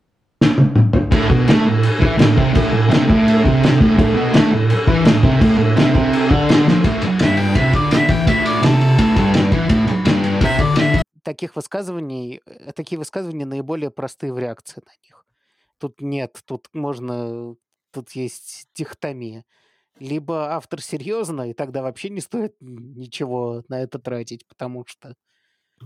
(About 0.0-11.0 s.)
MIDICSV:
0, 0, Header, 1, 5, 480
1, 0, Start_track
1, 0, Key_signature, 0, "minor"
1, 0, Tempo, 356930
1, 1513, Time_signature, 4, 2, 24, 8
1, 14821, End_track
2, 0, Start_track
2, 0, Title_t, "Harmonica"
2, 0, Program_c, 0, 22
2, 9709, Note_on_c, 0, 76, 85
2, 9930, Note_on_c, 0, 79, 77
2, 9950, Note_off_c, 0, 76, 0
2, 10159, Note_on_c, 0, 76, 86
2, 10179, Note_off_c, 0, 79, 0
2, 10392, Note_off_c, 0, 76, 0
2, 10420, Note_on_c, 0, 74, 86
2, 10642, Note_off_c, 0, 74, 0
2, 10652, Note_on_c, 0, 76, 91
2, 10905, Note_on_c, 0, 79, 79
2, 10925, Note_off_c, 0, 76, 0
2, 11124, Note_off_c, 0, 79, 0
2, 11130, Note_on_c, 0, 76, 83
2, 11357, Note_off_c, 0, 76, 0
2, 11378, Note_on_c, 0, 74, 90
2, 11601, Note_off_c, 0, 74, 0
2, 11625, Note_on_c, 0, 69, 89
2, 12541, Note_off_c, 0, 69, 0
2, 14040, Note_on_c, 0, 76, 99
2, 14271, Note_on_c, 0, 74, 90
2, 14291, Note_off_c, 0, 76, 0
2, 14483, Note_off_c, 0, 74, 0
2, 14509, Note_on_c, 0, 76, 92
2, 14721, Note_off_c, 0, 76, 0
2, 14762, Note_on_c, 0, 76, 111
2, 14821, Note_off_c, 0, 76, 0
2, 14821, End_track
3, 0, Start_track
3, 0, Title_t, "Distorted electric guitar"
3, 0, Program_c, 1, 30
3, 1496, Note_on_c, 1, 45, 104
3, 1738, Note_off_c, 1, 45, 0
3, 1744, Note_on_c, 1, 47, 107
3, 1983, Note_off_c, 1, 47, 0
3, 1996, Note_on_c, 1, 57, 102
3, 2222, Note_on_c, 1, 45, 81
3, 2230, Note_off_c, 1, 57, 0
3, 2422, Note_off_c, 1, 45, 0
3, 2687, Note_on_c, 1, 52, 105
3, 2927, Note_off_c, 1, 52, 0
3, 2932, Note_on_c, 1, 45, 85
3, 3139, Note_off_c, 1, 45, 0
3, 3180, Note_on_c, 1, 48, 102
3, 3407, Note_off_c, 1, 48, 0
3, 3412, Note_on_c, 1, 45, 106
3, 3650, Note_off_c, 1, 45, 0
3, 3666, Note_on_c, 1, 45, 69
3, 3867, Note_off_c, 1, 45, 0
3, 3891, Note_on_c, 1, 48, 106
3, 4131, Note_off_c, 1, 48, 0
3, 4136, Note_on_c, 1, 45, 108
3, 4623, Note_off_c, 1, 45, 0
3, 4628, Note_on_c, 1, 48, 100
3, 5109, Note_off_c, 1, 48, 0
3, 5114, Note_on_c, 1, 45, 103
3, 5328, Note_off_c, 1, 45, 0
3, 5344, Note_on_c, 1, 45, 113
3, 5575, Note_off_c, 1, 45, 0
3, 5581, Note_on_c, 1, 47, 104
3, 5809, Note_on_c, 1, 57, 103
3, 5826, Note_off_c, 1, 47, 0
3, 6060, Note_off_c, 1, 57, 0
3, 6073, Note_on_c, 1, 45, 80
3, 6271, Note_off_c, 1, 45, 0
3, 6552, Note_on_c, 1, 52, 105
3, 6789, Note_off_c, 1, 52, 0
3, 6794, Note_on_c, 1, 45, 83
3, 6991, Note_off_c, 1, 45, 0
3, 7037, Note_on_c, 1, 48, 112
3, 7262, Note_off_c, 1, 48, 0
3, 7268, Note_on_c, 1, 45, 109
3, 7484, Note_off_c, 1, 45, 0
3, 7500, Note_on_c, 1, 45, 70
3, 7704, Note_off_c, 1, 45, 0
3, 7747, Note_on_c, 1, 48, 111
3, 7972, Note_off_c, 1, 48, 0
3, 7988, Note_on_c, 1, 48, 108
3, 8492, Note_off_c, 1, 48, 0
3, 8492, Note_on_c, 1, 50, 99
3, 8959, Note_off_c, 1, 50, 0
3, 8979, Note_on_c, 1, 53, 95
3, 9203, Note_off_c, 1, 53, 0
3, 9209, Note_on_c, 1, 45, 103
3, 9437, Note_off_c, 1, 45, 0
3, 9699, Note_on_c, 1, 43, 101
3, 10162, Note_off_c, 1, 43, 0
3, 10165, Note_on_c, 1, 48, 100
3, 10395, Note_off_c, 1, 48, 0
3, 10400, Note_on_c, 1, 50, 93
3, 10872, Note_off_c, 1, 50, 0
3, 10892, Note_on_c, 1, 52, 91
3, 11114, Note_off_c, 1, 52, 0
3, 11119, Note_on_c, 1, 45, 106
3, 11584, Note_off_c, 1, 45, 0
3, 11589, Note_on_c, 1, 48, 104
3, 12065, Note_off_c, 1, 48, 0
3, 12074, Note_on_c, 1, 45, 105
3, 12307, Note_off_c, 1, 45, 0
3, 12313, Note_on_c, 1, 43, 96
3, 12786, Note_off_c, 1, 43, 0
3, 12799, Note_on_c, 1, 52, 101
3, 13028, Note_off_c, 1, 52, 0
3, 13033, Note_on_c, 1, 45, 105
3, 13253, Note_off_c, 1, 45, 0
3, 13515, Note_on_c, 1, 43, 94
3, 13985, Note_off_c, 1, 43, 0
3, 13995, Note_on_c, 1, 48, 112
3, 14225, Note_off_c, 1, 48, 0
3, 14238, Note_on_c, 1, 50, 101
3, 14704, Note_off_c, 1, 50, 0
3, 14718, Note_on_c, 1, 52, 97
3, 14821, Note_off_c, 1, 52, 0
3, 14821, End_track
4, 0, Start_track
4, 0, Title_t, "Muted distorted electric guitar strokes"
4, 9457, Note_on_c, 9, 29, 57
4, 9591, Note_off_c, 9, 29, 0
4, 13269, Note_on_c, 9, 29, 57
4, 13404, Note_off_c, 9, 29, 0
4, 14821, End_track
5, 0, Start_track
5, 0, Title_t, "Drums"
5, 557, Note_on_c, 9, 38, 80
5, 691, Note_off_c, 9, 38, 0
5, 777, Note_on_c, 9, 48, 80
5, 911, Note_off_c, 9, 48, 0
5, 1016, Note_on_c, 9, 47, 98
5, 1150, Note_off_c, 9, 47, 0
5, 1256, Note_on_c, 9, 43, 100
5, 1390, Note_off_c, 9, 43, 0
5, 1502, Note_on_c, 9, 49, 67
5, 1505, Note_on_c, 9, 36, 111
5, 1636, Note_off_c, 9, 49, 0
5, 1640, Note_off_c, 9, 36, 0
5, 1747, Note_on_c, 9, 36, 107
5, 1881, Note_off_c, 9, 36, 0
5, 1985, Note_on_c, 9, 49, 67
5, 2004, Note_on_c, 9, 38, 106
5, 2119, Note_off_c, 9, 49, 0
5, 2138, Note_off_c, 9, 38, 0
5, 2462, Note_on_c, 9, 49, 67
5, 2597, Note_off_c, 9, 49, 0
5, 2715, Note_on_c, 9, 36, 115
5, 2850, Note_off_c, 9, 36, 0
5, 2945, Note_on_c, 9, 49, 71
5, 2963, Note_on_c, 9, 38, 115
5, 3079, Note_off_c, 9, 49, 0
5, 3098, Note_off_c, 9, 38, 0
5, 3197, Note_on_c, 9, 36, 110
5, 3331, Note_off_c, 9, 36, 0
5, 3430, Note_on_c, 9, 49, 69
5, 3439, Note_on_c, 9, 36, 108
5, 3565, Note_off_c, 9, 49, 0
5, 3573, Note_off_c, 9, 36, 0
5, 3916, Note_on_c, 9, 49, 62
5, 3935, Note_on_c, 9, 38, 106
5, 4051, Note_off_c, 9, 49, 0
5, 4070, Note_off_c, 9, 38, 0
5, 4163, Note_on_c, 9, 36, 107
5, 4298, Note_off_c, 9, 36, 0
5, 4409, Note_on_c, 9, 49, 66
5, 4543, Note_off_c, 9, 49, 0
5, 4646, Note_on_c, 9, 36, 109
5, 4780, Note_off_c, 9, 36, 0
5, 4886, Note_on_c, 9, 49, 67
5, 4904, Note_on_c, 9, 38, 127
5, 5020, Note_off_c, 9, 49, 0
5, 5039, Note_off_c, 9, 38, 0
5, 5121, Note_on_c, 9, 36, 109
5, 5255, Note_off_c, 9, 36, 0
5, 5360, Note_on_c, 9, 36, 121
5, 5363, Note_on_c, 9, 49, 60
5, 5494, Note_off_c, 9, 36, 0
5, 5497, Note_off_c, 9, 49, 0
5, 5834, Note_on_c, 9, 49, 67
5, 5853, Note_on_c, 9, 38, 122
5, 5968, Note_off_c, 9, 49, 0
5, 5987, Note_off_c, 9, 38, 0
5, 6318, Note_on_c, 9, 49, 64
5, 6452, Note_off_c, 9, 49, 0
5, 6557, Note_on_c, 9, 36, 110
5, 6691, Note_off_c, 9, 36, 0
5, 6793, Note_on_c, 9, 49, 70
5, 6812, Note_on_c, 9, 38, 127
5, 6927, Note_off_c, 9, 49, 0
5, 6946, Note_off_c, 9, 38, 0
5, 7037, Note_on_c, 9, 36, 118
5, 7172, Note_off_c, 9, 36, 0
5, 7277, Note_on_c, 9, 36, 116
5, 7279, Note_on_c, 9, 49, 66
5, 7411, Note_off_c, 9, 36, 0
5, 7414, Note_off_c, 9, 49, 0
5, 7756, Note_on_c, 9, 49, 65
5, 7775, Note_on_c, 9, 38, 114
5, 7891, Note_off_c, 9, 49, 0
5, 7909, Note_off_c, 9, 38, 0
5, 8002, Note_on_c, 9, 36, 110
5, 8136, Note_off_c, 9, 36, 0
5, 8245, Note_on_c, 9, 49, 66
5, 8380, Note_off_c, 9, 49, 0
5, 8482, Note_on_c, 9, 36, 106
5, 8617, Note_off_c, 9, 36, 0
5, 8726, Note_on_c, 9, 49, 68
5, 8745, Note_on_c, 9, 38, 120
5, 8860, Note_off_c, 9, 49, 0
5, 8879, Note_off_c, 9, 38, 0
5, 8985, Note_on_c, 9, 38, 70
5, 9120, Note_off_c, 9, 38, 0
5, 9201, Note_on_c, 9, 51, 90
5, 9202, Note_on_c, 9, 36, 105
5, 9335, Note_off_c, 9, 51, 0
5, 9336, Note_off_c, 9, 36, 0
5, 9435, Note_on_c, 9, 51, 73
5, 9569, Note_off_c, 9, 51, 0
5, 9673, Note_on_c, 9, 51, 96
5, 9692, Note_on_c, 9, 38, 109
5, 9807, Note_off_c, 9, 51, 0
5, 9826, Note_off_c, 9, 38, 0
5, 9913, Note_on_c, 9, 51, 69
5, 10047, Note_off_c, 9, 51, 0
5, 10156, Note_on_c, 9, 51, 99
5, 10159, Note_on_c, 9, 36, 103
5, 10291, Note_off_c, 9, 51, 0
5, 10294, Note_off_c, 9, 36, 0
5, 10398, Note_on_c, 9, 51, 71
5, 10402, Note_on_c, 9, 36, 104
5, 10533, Note_off_c, 9, 51, 0
5, 10536, Note_off_c, 9, 36, 0
5, 10638, Note_on_c, 9, 51, 104
5, 10657, Note_on_c, 9, 38, 109
5, 10773, Note_off_c, 9, 51, 0
5, 10791, Note_off_c, 9, 38, 0
5, 10873, Note_on_c, 9, 51, 73
5, 10880, Note_on_c, 9, 36, 111
5, 11007, Note_off_c, 9, 51, 0
5, 11014, Note_off_c, 9, 36, 0
5, 11122, Note_on_c, 9, 36, 100
5, 11124, Note_on_c, 9, 51, 107
5, 11256, Note_off_c, 9, 36, 0
5, 11259, Note_off_c, 9, 51, 0
5, 11371, Note_on_c, 9, 51, 78
5, 11505, Note_off_c, 9, 51, 0
5, 11605, Note_on_c, 9, 51, 99
5, 11623, Note_on_c, 9, 38, 118
5, 11739, Note_off_c, 9, 51, 0
5, 11758, Note_off_c, 9, 38, 0
5, 11849, Note_on_c, 9, 51, 60
5, 11984, Note_off_c, 9, 51, 0
5, 12083, Note_on_c, 9, 51, 98
5, 12086, Note_on_c, 9, 36, 97
5, 12217, Note_off_c, 9, 51, 0
5, 12220, Note_off_c, 9, 36, 0
5, 12323, Note_on_c, 9, 51, 67
5, 12325, Note_on_c, 9, 36, 99
5, 12457, Note_off_c, 9, 51, 0
5, 12459, Note_off_c, 9, 36, 0
5, 12558, Note_on_c, 9, 51, 91
5, 12577, Note_on_c, 9, 38, 117
5, 12693, Note_off_c, 9, 51, 0
5, 12712, Note_off_c, 9, 38, 0
5, 12800, Note_on_c, 9, 51, 66
5, 12802, Note_on_c, 9, 36, 100
5, 12934, Note_off_c, 9, 51, 0
5, 12936, Note_off_c, 9, 36, 0
5, 13037, Note_on_c, 9, 51, 94
5, 13042, Note_on_c, 9, 36, 112
5, 13171, Note_off_c, 9, 51, 0
5, 13177, Note_off_c, 9, 36, 0
5, 13280, Note_on_c, 9, 51, 64
5, 13414, Note_off_c, 9, 51, 0
5, 13520, Note_on_c, 9, 51, 100
5, 13539, Note_on_c, 9, 38, 102
5, 13654, Note_off_c, 9, 51, 0
5, 13673, Note_off_c, 9, 38, 0
5, 13767, Note_on_c, 9, 51, 71
5, 13902, Note_off_c, 9, 51, 0
5, 13999, Note_on_c, 9, 51, 99
5, 14000, Note_on_c, 9, 36, 114
5, 14133, Note_off_c, 9, 51, 0
5, 14134, Note_off_c, 9, 36, 0
5, 14235, Note_on_c, 9, 51, 73
5, 14238, Note_on_c, 9, 36, 98
5, 14370, Note_off_c, 9, 51, 0
5, 14373, Note_off_c, 9, 36, 0
5, 14466, Note_on_c, 9, 51, 103
5, 14485, Note_on_c, 9, 38, 113
5, 14600, Note_off_c, 9, 51, 0
5, 14619, Note_off_c, 9, 38, 0
5, 14711, Note_on_c, 9, 51, 76
5, 14713, Note_on_c, 9, 36, 113
5, 14821, Note_off_c, 9, 36, 0
5, 14821, Note_off_c, 9, 51, 0
5, 14821, End_track
0, 0, End_of_file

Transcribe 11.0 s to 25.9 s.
таких высказываний, э, такие высказывания наиболее простые в реакции на них. Тут нет, тут можно, тут есть дихотомия. Либо автор серьезно, и тогда вообще не стоит ничего на это тратить, потому что